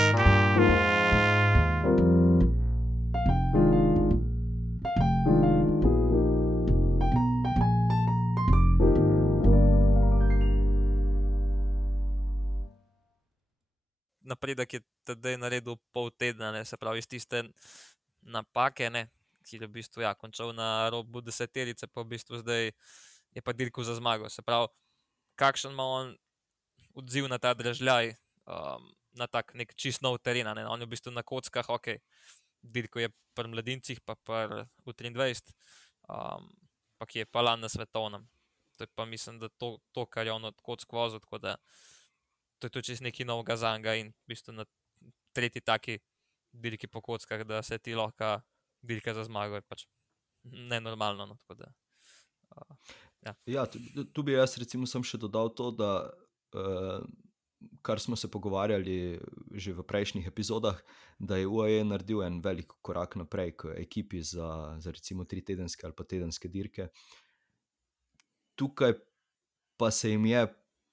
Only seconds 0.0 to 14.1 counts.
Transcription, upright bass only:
Already playing: G#2
0.26 G2
0.69 F2
1.12 G#2
1.55 D#2
1.98 F2
2.40 A#1
3.26 F1
3.96 G#1
4.11 A#1
4.82 muted upright bass stroke
4.96 F1
5.68 muted upright bass stroke
5.82 A#1
6.67 F1
7.12 B1
7.56 A#1
8.48 F1
8.95 G#1
9.44 G1

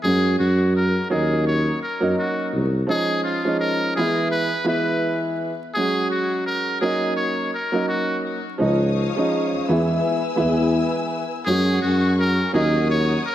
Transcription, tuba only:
0.04 F#2
0.40 F#2
1.11 D#2
2.02 F#2
2.54 C2
8.61 C#2
9.52 E2
9.68 E2
10.40 E2
11.47 F#2
11.82 F#2
12.54 D#2

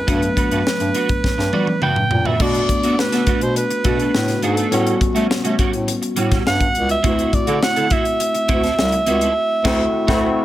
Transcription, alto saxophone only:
Already playing: B4
1.83 G5
2.26 E5
2.41 D5
2.99 B4
3.43 C5
3.57 B4
4.44 A4
6.48 F#5
6.91 E5
7.34 D5
7.63 F#5
7.93 E5

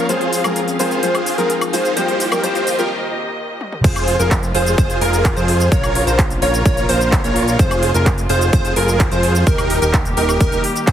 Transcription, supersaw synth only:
0.09 F4 G#4 C5
0.44 F4 G#4 A#4
0.79 F4 G#4 C5
1.03 F4 G#4 C5
1.38 F4 G#4 A#4
1.73 F4 G#4 C5
1.97 F4 G4 C5
2.32 F4 G4 A#4
2.43 F4 G4 C5
2.79 F4 G4 A#4
3.84 F4 G#4 C5
4.19 F4 G#4 A#4
4.55 F4 G#4 C5
4.78 F4 G#4 C5
5.01 F4 G#4 A#4
5.37 F4 G#4 C5
5.72 F4 A#4 C#5
6.07 F4 A#4 C5
6.42 F4 A#4 C#5
6.89 F4 A#4 C5
7.24 F4 A#4 C#5
7.59 F4 G#4 C5
7.94 F4 G#4 A#4
8.29 F4 G#4 C5
8.53 F4
8.76 F4 G#4 A#4
9.11 F4 G#4 C5
9.47 D#4 G4 A#4
9.82 D#4 G4 A#4
10.17 D#4 G4 A#4
10.40 D#4 G4 A#4
10.87 D#4 G4 C5

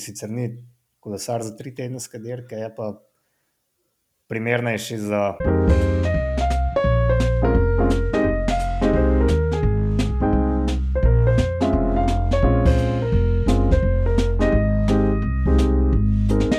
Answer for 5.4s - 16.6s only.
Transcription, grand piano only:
5.45 G#3 C4 D#4 G4 A#4
5.70 C5
6.05 D#5
6.41 F5
6.76 C#5
7.09 C5
7.42 G#3 C4 C#4 F4 A#4
7.78 G#3 C4 C#4 F4
8.13 G#3 C4 D#4 G4 D#5
8.51 F5
8.81 G#3 C4 D#4 G4
8.85 D#5
8.97 C5
9.21 A#4
9.53 G#4
10.21 G#3 C4 D#4 G5
10.95 C5
11.05 A#4
11.27 C5
11.61 G#3 C4 C#4 F4 E5
11.96 F5
12.33 C#5
12.43 G#3 C4 C#4 F4
12.66 C5
13.02 A#4
13.47 G#3 C4 C#4 F4
13.72 C5
14.06 A#4
14.39 G#3 C4 D#4 G4 D#5
14.88 G#3 C4 D#4 G4
15.46 G#3 C4 D#4 G4
16.30 G#3 C4 D#4 A#4
16.51 D#5

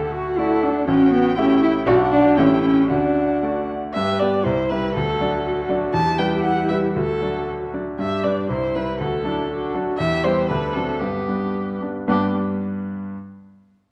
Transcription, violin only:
Already playing: F#5
0.88 G5
1.87 F#5
2.37 G5
2.90 F#5
3.94 E5
4.19 D5
4.44 C5
4.69 B4
4.95 A4
5.93 A5
6.18 G5
6.43 F#5
6.69 E5
6.95 A4
7.99 E5
8.23 D5
8.50 C5
8.75 B4
9.00 A4
9.98 E5
10.24 C5
10.48 B4
10.73 A4
10.99 G4
12.09 G4

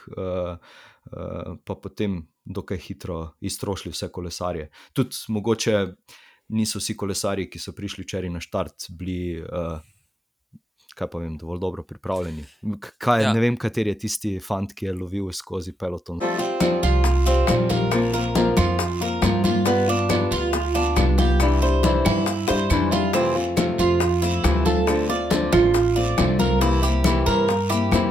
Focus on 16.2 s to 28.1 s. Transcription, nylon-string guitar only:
Already playing: F3 G3 C4
16.20 F4
16.38 G3 C4 F4
16.60 F3 G3 C4 F4
17.04 muted nylon-string guitar stroke
17.26 G3 C4 F4
17.48 F3 G3 C4 F4
17.70 G3 C4 F4
17.92 F3 A#3 C4 F4
18.14 A#3 C4 F4
18.35 F3 A#3 C4 F4
18.79 muted nylon-string guitar stroke
19.01 A#3 C4 F4
19.22 F3 A#3 C4 F4
19.44 A#3 C4 F4
19.65 G3 B3 F4
19.88 B3 F4
20.09 G3 B3 F4
20.53 muted nylon-string guitar stroke
20.75 B3 F4
20.97 G3 B3 F4
21.19 B3 F4
21.40 C3 E3 G3 D4 E4
21.62 G3 D4 E4
21.83 C3 E3 G3 D4 E4
22.27 muted nylon-string guitar stroke
22.48 G3 D4 E4
22.70 C3 E3 G3 D4 E4
22.91 G3 D4 E4
23.13 C3 E3 A3 C4 F4
23.35 A3 C4 F4
23.56 C3 A3 C4 F4
24.01 muted nylon-string guitar stroke
24.22 A3 C4 F4
24.44 C3 E3 A3 C4 F4
24.66 A3 C4 F4
24.87 D3 A3 C4 F4
25.09 A3 C4 F4
25.30 D3 A3 C4 F4
25.74 muted nylon-string guitar stroke
25.96 A3 C4 F4
26.17 D3 A3 C4 F4
26.39 A3 C4 F4
26.61 C3 E3 A#3 C4 E4
26.82 A#3 C4 E4
27.05 C3 E3 A#3 C4 E4
27.48 muted nylon-string guitar stroke
27.70 A#3 C4 E4
27.92 C3 E3 A#3 C4 E4

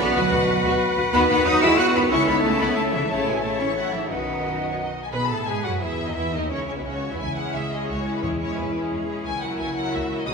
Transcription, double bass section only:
0.15 D2
0.31 D2
0.48 D2
0.64 D2
0.97 D2
1.13 D#2
1.29 D#2
1.45 D#2
1.62 D#2
1.95 D#2
2.11 C#2
2.28 C#2
2.44 C#2
2.61 C#2
2.94 C#2
3.10 A1
4.11 B1
5.13 B2
5.30 A2
5.48 G#2
5.65 F#2
5.83 E2
6.09 D#2
6.18 E2
6.35 D#2
6.52 C#2
6.69 C#2
6.77 B1
6.86 C#2
7.12 E2
7.21 C#2
7.55 C#2
7.89 C#2
8.23 E2
8.57 E2
8.91 E2
9.25 C#2
9.58 C#2
9.93 C#2
10.27 B1

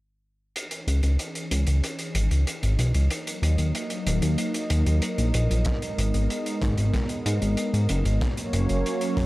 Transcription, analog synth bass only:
0.87 C#2
1.03 C#2
1.51 C#2
1.67 C#2
2.15 G#1
2.31 C#2
2.63 G#1
2.79 B1
2.95 C#2
3.42 D#2
3.58 D#2
4.06 D#1
4.22 D#2
4.70 D#2
4.86 D#2
5.18 A#1
5.34 A#1
5.50 A#1
5.98 G#1
6.14 G#1
6.62 G#1
6.78 G#1
7.26 G#2
7.42 G#1
7.73 G#2
7.89 F#1
8.05 G#1
8.53 F#1
8.70 F#1
9.17 F#2

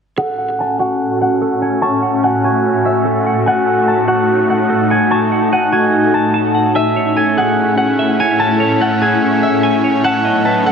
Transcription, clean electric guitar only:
0.18 A4
0.38 F#5
0.59 G#5
0.79 F#4
1.42 A4
1.62 F#5
1.82 C#6
2.03 F#5
2.23 G#5
2.44 F#4
3.05 A4
3.26 F#5
3.46 G#5
3.67 F#5
4.08 F#4
4.70 A4
4.90 F#5
5.11 C#6
5.32 F#5
5.53 G#5
5.73 F#4
6.34 A5
6.55 F#5
6.75 G#5
6.96 C#5
7.17 A4
7.37 G#4
7.99 E5
8.20 C#5
8.60 C#5
8.81 A4
9.02 G#4
9.63 G#5
9.84 C#5
10.05 A5
10.25 D#5
10.46 B4
10.66 A4

